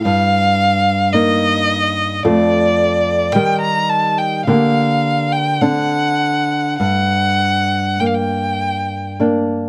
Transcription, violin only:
0.05 F5
1.13 D#5
2.23 D5
3.33 G5
3.61 A#5
3.89 A5
4.18 G5
4.46 F5
5.32 G5
5.61 F#5
6.79 F#5
8.00 G5
8.07 F5
8.14 G5

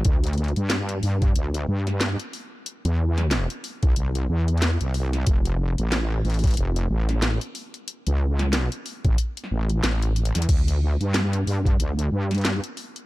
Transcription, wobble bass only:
0.05 D2
0.57 G2
1.03 G2
1.36 D2
1.68 G2
2.85 E2
3.83 C2
3.97 C2
4.29 E2
4.81 C2
5.27 F1
5.79 A1
6.25 A1
6.57 F1
6.90 A1
8.07 C#2
8.51 C2
9.05 A1
9.51 A1
9.84 A1
10.35 E2
10.49 D2
11.01 G2
11.46 G2
11.79 D2
12.12 G2

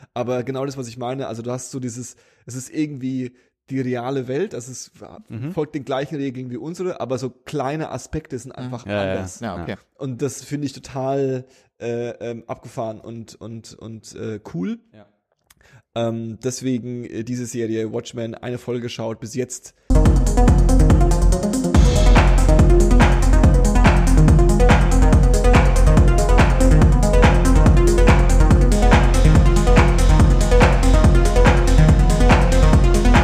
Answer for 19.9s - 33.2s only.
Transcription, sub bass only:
19.95 F1
20.16 F1
20.37 F1
20.58 F1
20.69 F1
20.79 F1
21.01 F1
21.22 F1
21.85 F1
22.06 F1
22.27 F1
22.38 F1
22.49 F1
22.70 F1
22.91 F1
23.12 F1
23.22 F1
23.33 F1
23.54 F1
23.75 F1
23.96 F1
24.07 F1
24.18 F1
24.39 F1
24.60 F1
24.81 F1
24.91 F1
25.02 F1
25.23 F1
25.44 F1
25.65 F1
25.76 F1
25.86 F1
26.08 F1
26.29 F1
26.50 F1
26.60 F1
26.71 F1
26.92 F1
27.13 F1
27.34 F1
27.45 F1
27.56 F1
27.77 F1
27.98 F1
28.19 F1
28.29 F1
28.40 F1
28.61 F1
28.82 F1
29.04 F1
29.14 F1
29.25 F1
29.46 F1
29.67 F1
29.88 F1
29.98 F1
30.09 F1
30.30 F1
30.51 F1
30.72 F1
30.83 F1
30.94 F1
31.15 F1
31.36 F1
31.57 F1
31.67 F1
31.78 F1
31.99 F1
32.20 F1
32.41 F1
32.52 F1
32.63 F1
32.84 F1
33.05 F1

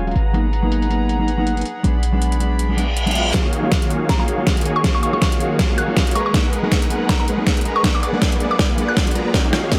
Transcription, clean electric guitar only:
0.07 F#3 G#3 C#4 F4
0.33 F#3 A#3 B3 D#4
0.63 F#3 A#3 B3 D#4
0.89 F#3 A#3 B3 D#4
1.19 F#3 A#3 B3 D#4
1.38 F#3 A#3 B3 D#4
1.56 F#3 A#3 B3 D#4
1.83 F#3 G#3 B3 D4
2.12 F#3 G#3 B3 D4
2.39 F#3 G#3 B3 D4
2.69 F#3 G#3 B3 D4
2.77 F#3 G#3 B3 D4
3.06 F#3 G#3 B3 D4
3.14 F#3 G#3 B3 F4
3.33 F#3 G#3 C#4 F4
3.62 F#3 G#3 C#4 F4
3.90 F#3 G#3 C#4 F4
4.19 F#3 G#3 C#4 F4
4.38 F#3 G#3 C#4 F4
4.56 F#3 G#3 C#4 F4
4.83 F#3 G#3 C#4 F4
5.13 F#3 G#3 C#4 F4
5.40 F#3 G#3 C#4 F4
5.69 F#3 G#3 C#4 F4
5.88 F#3 G#3 C#4 F4
6.06 F#3 G#3 C#4 F4
6.33 F#3 A#3 B3 D#4
6.63 F#3 A#3 B3 D#4
6.90 F#3 A#3 B3 D#4
7.19 F#3 A#3 B3 D#4
7.37 F#3 A#3 B3 D#4
7.56 F#3 A#3 B3 D#4
7.83 F#3 G#3 B3 D4
8.12 F#3 G#3 B3 D4
8.39 F#3 G#3 B3 D4
8.69 F#3 G#3 B3 D4
8.77 F#3 G#3 B3 D4
9.06 F#3 G#3 B3 D4
9.15 F#3 G#3 B3 F4

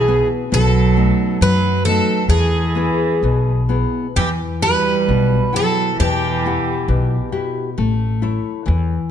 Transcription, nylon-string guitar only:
Already playing: B2
0.08 B3 E4 G#4
0.52 B2
0.96 A3 B3 D#4
1.41 F#3
1.87 A3 B3 D#4
2.32 E3
2.75 B3 E4 G#4
3.24 B2
3.69 B3 E4 G#4
4.17 E3
4.62 E4 F#4 G4
5.09 B2
5.53 E4 F#5 G5
6.00 B2
6.46 E4 G4 F#5
6.89 B2
7.32 E4 F#4 G4
7.78 A3
8.22 E4 A4 C#5
8.66 E3

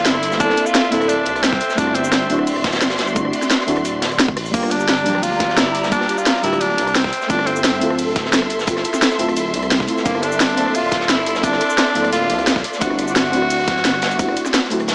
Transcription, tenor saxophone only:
0.05 E4
0.40 D4
0.66 F4
0.91 E4
1.09 D4
1.43 C4
1.78 D4
1.95 C4
4.54 A#3
4.71 D4
5.23 F4
5.57 E4
5.92 D4
6.18 F4
6.43 E4
6.61 D4
6.95 C4
7.30 D4
7.47 C4
10.06 A#3
10.23 D4
10.75 F4
11.09 E4
11.44 D4
12.13 F4
12.81 F#4

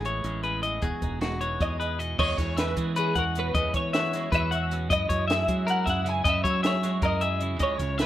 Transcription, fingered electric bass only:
Already playing: A1
0.24 A1
0.82 E1
1.02 E1
1.60 E2
2.19 E2
2.38 E2
2.77 E3
3.16 E2
3.55 E2
3.74 E3
4.32 E2
4.90 F#2
5.10 F#2
5.49 F#3
5.87 F#2
6.25 F#2
6.44 F#3
7.02 F#2
7.60 C#2
7.80 C#2

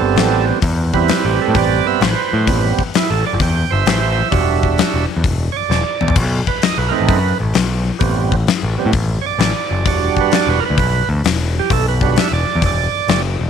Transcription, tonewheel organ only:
Already playing: G3 B3 C4 A4
0.94 G3 C4 E4 B4
1.25 G4
1.42 A4
1.58 D5
1.87 G3 B3 C4 E5
2.02 C5
2.46 G3 B3 C4
2.96 E4
3.10 A4
3.26 D5
3.42 G5
3.71 C5 E5
4.31 G3 D4 F#4
5.52 C#5
5.57 D5
6.48 B4
6.63 D#5
6.78 B4
6.88 A3 C4 D#4 A#4 B4
7.99 G3 B3 C4
8.78 G3 B3 C4
9.21 C#5
9.26 D5
9.87 G3 D4 F#4
10.21 B4
10.35 D5
10.49 B4
10.60 A#4
10.65 B4
11.59 G4
11.73 A4
11.88 B4
12.02 G3 D4 F#4
12.19 E5
12.33 D5

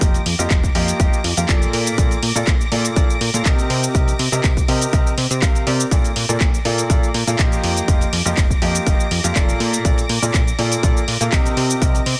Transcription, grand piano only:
0.01 F3 A#3 F4 G4 D#5
0.39 F3 A#3 F4 G4 D#5
0.75 F3 A#3 F4 G4 D#5
1.00 F3 A#3 F4 G4 D#5
1.37 F3 A#3 F4 G4 F5
1.49 A#2 A#3 F4 A4 D5
1.98 A#2 A#3 F4 A4 D5
2.36 A#2 A#3 F4 A4 D5
2.72 A#2 A#3 F4 A4 D5
2.96 A#2 A#3 F4 A4 D5
3.34 A#2 A#3 F4 A4 F5
3.45 C3 C4 G4 A#4 D#5
3.95 C3 C4 G4 A#4 D#5
4.32 C3 C4 G4 A#4 D#5
4.68 C3 C4 G4 A#4 D#5
4.93 C3 C4 G4 A#4 D#5
5.42 C3 C4 G4 A#4 F5
5.67 C4 G4 A#4 D5
5.91 A#2 A#3 F4 A4 D5
6.29 A#2 A#3 F4 A4 D5
6.65 A#2 A#3 F4 A4 D5
6.90 A#2 A#3 F4 A4 D5
7.27 A#2 A#3 F4 A4 F5
7.39 F3 A#3 F4 G4 D#5
7.88 F3 A#3 F4 G4 D#5
8.26 F3 A#3 F4 G4 D#5
8.62 F3 A#3 F4 G4 D#5
8.86 F3 A#3 F4 G4 D#5
9.24 F3 A#3 F4 G4 F5
9.36 A#2 A#3 F4 A4 D5
9.85 A#2 A#3 F4 A4 D5
10.22 A#2 A#3 F4 A4 D5
10.59 A#2 A#3 F4 A4 D5
10.83 A#2 A#3 F4 A4 D5
11.21 A#2 A#3 F4 A4 F5
11.32 C3 C4 G4 A#4 D#5
11.82 C3 C4 G4 A#4 D#5

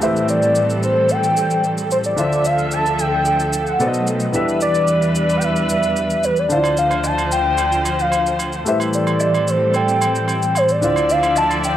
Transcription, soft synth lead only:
0.03 E5
0.30 D5
0.84 C5
1.11 G5
1.92 C5
2.06 D5
2.46 F5
2.73 A5
3.00 G5
3.68 F#5
4.35 E5
4.62 D5
5.16 D5
5.37 G5
5.43 E5
6.24 B4
6.39 D5
6.79 F5
7.06 A5
7.32 G5
8.01 F5
8.68 E5
8.95 D5
9.49 C5
9.76 G5
10.57 C5
10.71 D5
11.11 F5
11.38 A5
11.65 G5

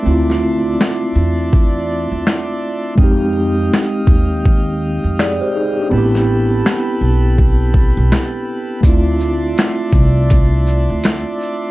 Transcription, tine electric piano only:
0.02 A3 C4
0.08 E4 F4
2.95 G#3 C4
3.01 D#4 G4
5.20 G#4 D5
5.41 G4 C5
5.55 D#4 G#4
5.79 D4 G4
5.89 B3 C4
5.95 E4 G4
8.81 A3 C4
8.87 E4 F4

